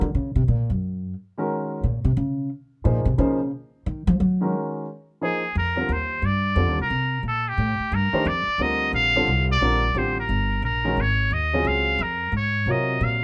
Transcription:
0.01 0.13 D3 medium
0.15 0.35 C#3 medium
0.36 0.47 C3 medium
0.48 0.69 A#2 medium
0.70 1.12 F#2 medium
1.38 1.81 D#3 medium
1.38 1.81 G#3 medium
1.38 1.81 C#4 medium
1.38 1.82 F#4 medium
1.38 1.82 A#4 medium
1.83 2.04 A#2 medium
2.05 2.16 C3 medium
2.17 2.48 C#3 medium
2.84 3.05 A#2 medium
2.84 3.04 F3 medium
2.84 3.04 A#3 medium
2.84 3.04 D#4 medium
2.84 3.05 G#4 medium
2.84 3.05 C5 medium
3.05 3.18 C3 medium
3.18 3.50 C#3 medium
3.18 3.38 F3 medium
3.18 3.38 A#3 medium
3.18 3.38 D#4 medium
3.18 3.38 G#4 medium
3.18 3.39 C5 medium
3.86 4.07 D#3 medium
4.07 4.19 F3 loud
4.20 4.51 F#3 medium
4.41 4.85 D#3 medium
4.41 4.85 G#3 medium
4.41 4.85 C#4 medium
4.41 4.85 F#4 medium
4.41 4.85 A#4 medium
5.21 5.41 F3 medium
5.21 5.41 A#3 medium
5.21 5.41 D#4 medium
5.21 5.42 G#4 medium
5.21 5.54 G#4 medium
5.21 5.42 C5 medium
5.55 5.88 F2 medium
5.55 5.94 A#4 medium
5.76 5.87 D3 medium
5.76 5.88 G3 medium
5.76 5.88 C4 medium
5.76 5.88 F4 medium
5.76 5.88 A#4 medium
5.89 6.22 D#2 medium
5.89 6.27 C5 medium
6.22 6.55 G2 medium
6.22 6.80 D5 medium
6.56 6.68 F2 medium
6.56 6.76 D3 medium
6.56 6.76 G3 medium
6.56 6.76 C4 medium
6.56 6.76 F4 medium
6.56 6.77 A4 medium
6.68 6.78 D#2 medium
6.79 6.90 C2 medium
6.79 7.23 A#4 medium
6.90 7.22 C3 medium
7.23 7.56 A#2 medium
7.28 7.50 A4 medium
7.49 7.96 G4 loud
7.58 7.78 A2 medium
7.80 muted upright bass stroke soft
7.92 8.12 G2 medium
7.92 8.29 A#4 medium
8.13 8.24 D#3 medium
8.13 8.24 A3 medium
8.13 8.25 D4 medium
8.13 8.25 G4 medium
8.13 8.25 C5 medium
8.13 muted upright bass stroke soft
8.25 8.46 F2 medium
8.25 8.64 D5 loud
8.47 muted upright bass stroke soft
8.58 8.92 D2 medium
8.58 9.11 D3 medium
8.58 9.11 G3 medium
8.58 9.12 C4 medium
8.58 9.12 F4 medium
8.58 9.12 A#4 medium
8.58 8.94 D#5 loud
8.93 9.26 A#1 medium
8.93 9.46 F5 loud
9.16 9.26 D3 medium
9.16 9.27 G3 medium
9.16 9.27 C4 medium
9.16 9.27 F4 medium
9.16 9.27 A4 medium
9.27 9.60 C2 medium
9.52 10.00 D5 loud
9.61 9.94 A#1 medium
9.61 9.81 D3 medium
9.61 9.81 G3 medium
9.61 9.81 C4 medium
9.61 9.82 F4 medium
9.61 9.82 A#4 medium
9.95 10.28 A1 medium
9.95 10.15 D3 medium
9.95 10.15 G3 soft
9.95 10.15 C4 soft
9.95 10.16 F4 soft
9.95 10.16 G4 medium
9.95 10.19 C5 medium
10.20 10.61 A#4 medium
10.29 10.62 G1 medium
10.62 10.96 A#1 medium
10.62 11.03 A#4 medium
10.84 10.96 D#3 medium
10.84 10.96 G#3 medium
10.84 10.96 C#4 medium
10.84 10.96 F#4 medium
10.84 10.96 A#4 medium
10.97 11.30 G#1 medium
11.01 11.35 C#5 loud
11.31 11.64 D#2 medium
11.31 11.69 D#5 medium
11.53 11.97 C#3 medium
11.53 11.97 F#3 medium
11.53 11.97 C4 medium
11.53 11.97 F4 medium
11.53 11.98 G#4 medium
11.65 11.98 C#2 medium
11.65 12.04 F5 loud
11.99 12.31 F2 medium
11.99 12.35 A#4 medium
12.32 12.65 G#2 medium
12.37 12.73 C#5 loud
12.66 12.99 C3 medium
12.66 13.19 C3 medium
12.66 13.19 F#3 medium
12.66 13.19 F4 medium
12.66 13.19 A#4 medium
12.66 13.19 C#5 medium
12.71 13.05 D#5 medium
13.01 13.23 A#2 medium
13.01 13.23 F5 loud

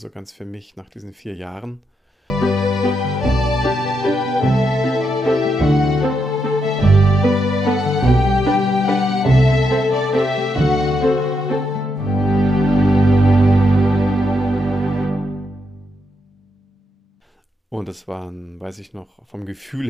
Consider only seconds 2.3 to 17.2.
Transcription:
2.30 3.24 G2 soft
2.30 3.42 D4 soft
2.30 2.61 B4 soft
2.30 3.18 B4 medium
2.30 2.83 D5 medium
2.40 2.49 B3 soft
2.40 2.83 G4 soft
2.40 2.49 G4 soft
2.62 3.84 B4 soft
2.83 2.91 B3 soft
2.83 3.62 G4 soft
2.83 2.92 G4 soft
2.83 3.23 G5 medium
3.04 3.25 D3 soft
3.23 3.55 B1 medium
3.23 4.45 B2 soft
3.23 3.55 B2 soft
3.23 3.63 D5 soft
3.23 4.02 A5 medium
3.43 4.45 D4 soft
3.63 3.72 D4 soft
3.63 4.03 G4 soft
3.63 4.04 G4 soft
3.63 3.72 G4 soft
3.85 4.45 B4 soft
4.04 4.14 D4 soft
4.04 4.44 G4 soft
4.04 4.13 G4 soft
4.04 4.43 B4 soft
4.04 4.44 G5 medium
4.25 4.45 B3 soft
4.43 4.75 C2 soft
4.43 4.74 C3 soft
4.43 5.64 C3 soft
4.43 5.23 A4 soft
4.43 5.04 E5 medium
4.63 5.81 C4 soft
4.83 4.91 C4 soft
4.83 5.23 E4 soft
4.83 4.92 A4 soft
5.04 6.22 A4 soft
5.04 5.24 D5 medium
5.24 5.34 C4 soft
5.24 5.64 E4 soft
5.24 5.63 G4 soft
5.24 5.33 A4 soft
5.24 5.63 E5 medium
5.45 6.63 A3 soft
5.62 5.94 D2 medium
5.62 5.94 D3 soft
5.62 6.84 D3 soft
5.62 6.02 F#4 soft
5.62 6.03 F#5 medium
5.83 6.84 C4 soft
6.02 6.10 C4 soft
6.02 6.43 D4 soft
6.02 6.11 A4 soft
6.02 6.83 A4 soft
6.02 6.44 C5 soft
6.24 6.84 A4 soft
6.44 6.52 C4 soft
6.44 7.21 D4 soft
6.44 6.52 A4 soft
6.63 6.84 A3 soft
6.63 6.81 E5 medium
6.82 7.14 G1 medium
6.82 8.06 G2 soft
6.82 7.14 G2 medium
6.82 7.22 G4 soft
6.82 7.65 D5 medium
7.02 9.07 B3 soft
7.22 7.31 B3 soft
7.22 7.63 D4 soft
7.22 7.31 B4 soft
7.22 7.65 B4 medium
7.44 8.65 B4 soft
7.64 7.74 B3 soft
7.64 8.43 D4 soft
7.64 8.05 A4 soft
7.64 7.74 B4 soft
7.64 8.04 F#5 medium
7.85 8.06 D3 soft
8.04 8.36 B1 medium
8.04 9.29 B2 soft
8.04 8.37 B2 medium
8.04 9.24 G4 soft
8.04 8.88 G5 medium
8.24 9.29 G3 soft
8.45 8.87 D4 soft
8.45 8.54 D4 soft
8.45 8.54 B4 soft
8.66 9.29 B4 soft
8.87 8.96 D4 soft
8.87 9.29 D4 soft
8.87 8.96 B4 soft
8.87 9.28 F#5 medium
9.08 9.29 B3 soft
9.27 9.60 C2 medium
9.27 9.60 C3 medium
9.27 10.58 C3 medium
9.27 10.11 A4 soft
9.27 9.90 E5 medium
9.48 9.91 C4 soft
9.69 9.78 C4 soft
9.69 10.13 A4 soft
9.69 9.78 A4 soft
9.92 10.77 C4 soft
9.92 10.14 D5 medium
10.13 10.21 C4 soft
10.13 10.56 G4 soft
10.13 11.00 A4 soft
10.13 10.22 A4 soft
10.13 10.56 E5 medium
10.37 11.73 A3 soft
10.56 10.91 D2 medium
10.56 12.01 D3 soft
10.56 10.91 D3 soft
10.56 11.49 F#4 soft
10.56 11.01 F#5 medium
10.78 11.24 C4 soft
11.01 11.10 C4 soft
11.01 11.48 A4 soft
11.01 11.10 A4 soft
11.01 11.51 C5 soft
11.25 12.01 C4 soft
11.49 11.58 C4 soft
11.49 12.01 A4 soft
11.49 11.59 A4 soft
11.49 11.76 A4 soft
11.75 12.01 A3 soft
11.99 14.99 G1 soft
11.99 15.89 G2 soft
11.99 15.00 G2 soft
11.99 15.00 G3 soft
11.99 15.00 B3 soft
11.99 15.00 D4 soft
11.99 14.99 G4 soft
12.06 15.63 G3 soft
12.14 15.24 B3 soft
12.20 15.20 D4 soft
12.28 15.27 G4 soft
12.34 15.34 D5 soft

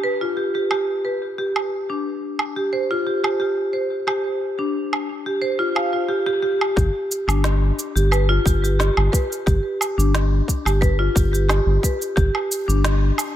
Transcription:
0.04 0.20 B4 medium
0.21 0.36 F4 medium
0.37 0.47 G4 medium
0.55 0.70 G4 medium
0.71 0.88 G4 medium
0.71 low woodblock medium
1.05 1.21 B4 medium
1.38 1.55 G4 medium
1.56 low woodblock medium
1.90 2.05 D4 medium
2.39 low woodblock medium
2.56 2.72 G4 medium
2.73 2.90 C5 medium
2.91 3.06 F4 loud
3.07 3.17 G4 medium
3.24 3.38 G4 medium
3.24 low woodblock medium
3.40 3.57 G4 medium
3.73 3.90 C5 medium
4.07 4.24 G4 medium
4.07 low woodblock medium
4.59 4.74 D4 medium
4.93 low woodblock medium
5.26 5.42 G4 medium
5.42 5.59 C5 medium
5.59 5.75 F4 loud
5.75 5.92 F5 medium
5.75 low woodblock medium
5.93 6.03 F4 medium
6.08 6.25 G4 medium
6.26 6.41 G4 loud
6.42 6.59 G4 medium
6.61 low woodblock medium
6.76 6.90 G1 loud
6.76 6.94 G4 medium
6.76 kick loud
6.76 shaker soft
7.12 shaker medium
7.27 7.71 G1 medium
7.27 7.43 D4 medium
7.27 low woodblock medium
7.27 shaker soft
7.44 snare loud
7.44 shaker soft
7.79 shaker medium
7.95 8.39 G1 medium
7.95 8.11 G4 medium
7.95 shaker soft
8.11 8.29 B4 medium
8.11 low woodblock medium
8.11 shaker soft
8.29 8.45 F4 loud
8.45 8.90 G1 medium
8.45 8.56 G4 medium
8.45 kick loud
8.45 shaker medium
8.64 8.78 G4 medium
8.64 shaker soft
8.79 8.96 G4 medium
8.79 snare loud
8.79 shaker soft
8.97 9.09 G1 medium
8.97 low woodblock medium
9.12 9.30 B4 medium
9.12 kick loud
9.12 shaker medium
9.32 shaker soft
9.46 9.60 G1 loud
9.46 9.64 G4 medium
9.46 kick loud
9.46 shaker soft
9.81 low woodblock medium
9.81 shaker medium
9.98 10.41 G1 medium
9.98 10.13 D4 medium
9.98 shaker soft
10.15 snare loud
10.15 shaker soft
10.48 kick medium
10.48 shaker medium
10.65 11.09 G1 medium
10.65 10.81 G4 medium
10.65 low woodblock medium
10.65 shaker soft
10.81 10.98 B4 medium
10.81 kick loud
10.81 shaker soft
10.99 11.14 F4 loud
11.15 11.60 G1 loud
11.15 11.26 G4 medium
11.15 kick loud
11.15 shaker medium
11.33 11.47 G4 medium
11.33 shaker soft
11.49 11.66 G4 medium
11.49 snare loud
11.49 low woodblock medium
11.49 shaker soft
11.66 11.78 G1 medium
11.83 12.00 B4 medium
11.83 kick medium
11.83 shaker medium
12.02 shaker soft
12.16 12.30 G1 loud
12.16 12.33 G4 medium
12.16 kick loud
12.16 shaker soft
12.35 low woodblock medium
12.52 shaker medium
12.68 13.11 G1 loud
12.68 12.83 D4 medium
12.68 shaker soft
12.84 snare loud
12.84 shaker soft
13.18 low woodblock medium
13.18 shaker medium

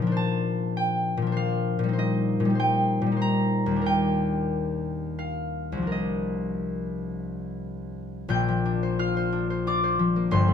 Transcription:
0.00 1.16 A#2 medium
0.00 1.21 F3 medium
0.00 0.14 D#4 medium
0.00 0.16 G#4 medium
0.00 0.19 D#5 medium
0.00 0.19 G#5 medium
0.07 1.25 D4 medium
0.12 1.31 C5 medium
0.17 2.01 A5 loud
0.77 1.80 G5 medium
1.17 1.78 A#2 medium
1.22 1.94 F3 medium
1.27 1.96 D4 medium
1.32 1.92 C5 medium
1.37 2.01 F5 medium
1.79 2.39 A#2 medium
1.84 2.44 G3 medium
1.89 2.49 D#4 medium
1.93 2.54 C5 medium
1.99 5.89 D#5 medium
2.40 3.00 A#2 medium
2.45 3.05 G3 medium
2.50 3.11 D#4 medium
2.55 3.15 C5 medium
2.60 3.85 G5 medium
3.02 3.78 A#2 medium
3.06 3.70 G3 soft
3.12 7.02 D#4 medium
3.17 3.86 C5 medium
3.22 7.12 A#5 loud
3.66 5.85 D#2 medium
3.71 7.61 G3 soft
3.76 5.81 D4 soft
3.81 5.86 A#4 soft
3.86 7.76 G5 medium
5.19 6.46 F5 medium
5.72 8.23 C2 medium
5.77 8.47 F3 soft
5.82 8.64 D4 soft
5.87 9.77 A#4 soft
5.92 8.33 D#5 medium
8.29 10.35 A#1 medium
8.29 10.36 A#2 medium
8.29 10.53 G5 medium
8.29 10.53 G6 loud
8.48 9.98 F3 medium
8.66 9.31 D4 medium
8.83 9.15 C5 medium
8.99 9.66 F4 medium
8.99 10.53 F5 medium
8.99 10.53 F6 loud
9.17 9.49 C5 medium
9.32 10.53 D4 medium
9.50 9.82 C5 medium
9.67 10.53 F4 medium
9.67 10.53 D5 medium
9.67 10.53 D6 medium
9.84 10.32 C5 medium
9.99 10.53 F3 medium
10.16 10.53 A#3 medium
10.31 10.53 G1 medium
10.31 10.53 G2 medium
10.31 10.53 C5 medium
10.31 10.53 C6 medium
10.48 10.53 A3 medium

